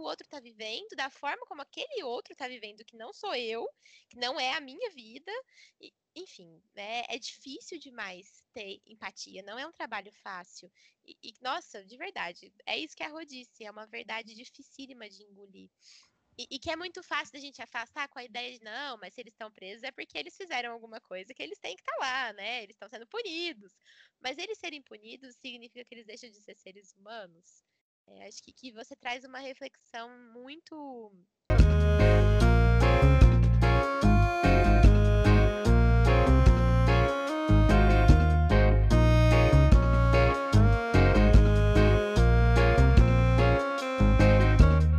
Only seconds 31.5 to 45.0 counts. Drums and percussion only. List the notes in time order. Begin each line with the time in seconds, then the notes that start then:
31.58 kick, cross-stick, closed hi-hat
31.80 closed hi-hat
32.00 open hi-hat
32.40 closed hi-hat
32.80 closed hi-hat
33.02 closed hi-hat
33.21 kick, cross-stick, closed hi-hat
33.43 cross-stick
33.61 closed hi-hat
33.83 closed hi-hat
34.01 closed hi-hat
34.22 closed hi-hat
34.43 closed hi-hat
34.64 closed hi-hat
34.83 kick, cross-stick, closed hi-hat
35.05 closed hi-hat
35.24 cross-stick, closed hi-hat
35.65 closed hi-hat
36.05 closed hi-hat
36.27 closed hi-hat
36.46 kick, cross-stick, closed hi-hat
36.87 closed hi-hat
37.08 closed hi-hat
37.27 closed hi-hat
37.48 closed hi-hat
37.69 closed hi-hat
37.90 closed hi-hat
38.08 kick, cross-stick, closed hi-hat
38.30 closed hi-hat
38.50 closed hi-hat
38.90 closed hi-hat
39.31 closed hi-hat
39.53 closed hi-hat
39.72 kick, cross-stick, closed hi-hat
39.93 cross-stick
40.13 closed hi-hat
40.34 closed hi-hat
40.53 closed hi-hat
40.73 closed hi-hat
40.94 closed hi-hat
41.15 closed hi-hat
41.33 kick, cross-stick, closed hi-hat
41.56 closed hi-hat
41.75 cross-stick, closed hi-hat
42.16 closed hi-hat
42.56 closed hi-hat
42.78 closed hi-hat
42.97 kick, cross-stick, closed hi-hat
43.38 closed hi-hat
43.59 closed hi-hat
43.78 closed hi-hat
43.98 closed hi-hat
44.20 closed hi-hat
44.41 closed hi-hat
44.59 kick, cross-stick, closed hi-hat
44.80 closed hi-hat